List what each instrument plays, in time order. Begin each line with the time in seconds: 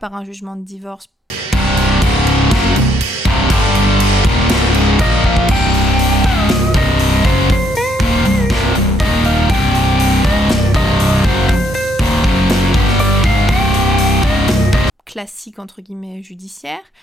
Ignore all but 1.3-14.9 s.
1.53 picked electric bass C1, distorted electric guitar C2 G2 C3, kick, crash
1.77 crash
2.01 picked electric bass C#1, distorted electric guitar C#2 G#2 C#3, kick, crash
2.27 crash
2.51 picked electric bass F#1, distorted electric guitar F#2 C#3 F#3, kick, snare, crash
2.76 picked electric bass C1, distorted electric guitar C2 G2, crash
3.01 crash
3.25 picked electric bass C1, distorted electric guitar C2 G2 C3, kick, crash
3.50 picked electric bass G1, distorted electric guitar G2 D3 G3, kick, crash
3.75 crash
4.00 crash
4.25 picked electric bass D#1, distorted electric guitar D#2 A#2 D#3, kick, crash
4.49 picked electric bass C#1, distorted electric guitar C#2 G#2 C#3, snare, crash
4.74 crash
4.99 picked electric bass A#1, distorted electric guitar A#2 F3 A#3, lead electric guitar D#5, kick, crash
5.24 lead electric guitar F5, kick
5.37 kick
5.48 picked electric bass C1, distorted electric guitar C2 G2 C3, lead electric guitar G5, kick, crash
5.74 open hi-hat
5.99 open hi-hat
6.24 picked electric bass C#1, distorted electric guitar C#2 G#2 C#3, lead electric guitar D#5, kick
6.49 picked electric bass C1, distorted electric guitar C2 G2, snare, open hi-hat
6.74 picked electric bass C1, distorted electric guitar C2 G2 C3, lead electric guitar D#5, kick, open hi-hat
6.99 open hi-hat
7.24 picked electric bass F#1, distorted electric guitar F#2 C#3 F#3, lead electric guitar C5, kick, open hi-hat
7.50 lead electric guitar C5, kick, open hi-hat
7.75 lead electric guitar C5, open hi-hat
8.00 picked electric bass D#1, distorted electric guitar D#2 A#2 D#3, kick, open hi-hat
8.25 picked electric bass C1, distorted electric guitar C2 G2, open hi-hat
8.44 lead electric guitar A#4
8.50 picked electric bass C1, distorted electric guitar C2 G2 C3, kick, snare, open hi-hat
8.75 picked electric bass C1, distorted electric guitar C2 G2, open hi-hat
9.00 picked electric bass D#1, distorted electric guitar D#2 A#2 D#3, lead electric guitar D#5, kick, open hi-hat
9.25 lead electric guitar F5, open hi-hat
9.50 picked electric bass C1, distorted electric guitar C2 G2 C3, lead electric guitar G5, kick, open hi-hat
9.75 open hi-hat
10.00 open hi-hat
10.25 picked electric bass C#1, distorted electric guitar C#2 G#2 C#3, lead electric guitar D#5, kick, open hi-hat
10.49 picked electric bass C1, distorted electric guitar C2 G2, snare, open hi-hat
10.60 lead electric guitar D5
10.74 picked electric bass C1, distorted electric guitar C2 G2 C3, lead electric guitar D#5, kick, open hi-hat
11.00 open hi-hat
11.24 picked electric bass F#1, distorted electric guitar F#2 C#3 F#3, lead electric guitar C5, kick, open hi-hat
11.49 lead electric guitar C5, kick, open hi-hat
11.74 lead electric guitar C5, open hi-hat
11.99 picked electric bass D#1, distorted electric guitar D#2 A#2 D#3, kick, open hi-hat
12.24 picked electric bass F#1, distorted electric guitar F#2 C#3 F#3, kick, open hi-hat
12.50 snare, open hi-hat
12.73 picked electric bass G1, distorted electric guitar G2 D3 G3, kick, open hi-hat
12.88 snare
12.99 lead electric guitar D5, open hi-hat
13.23 picked electric bass G#1, distorted electric guitar G#2 D#3 G#3, lead electric guitar F5, kick, open hi-hat
13.48 picked electric bass C1, distorted electric guitar C2 G2 C3, lead electric guitar G5, kick, open hi-hat
13.74 open hi-hat
13.98 open hi-hat
14.23 picked electric bass C#1, distorted electric guitar C#2 G#2 C#3, lead electric guitar D#5, kick, open hi-hat
14.48 picked electric bass C1, distorted electric guitar C2 G2, snare, open hi-hat
14.73 picked electric bass C1, distorted electric guitar C2 G2 C3, lead electric guitar D#5, kick, open hi-hat
14.86 snare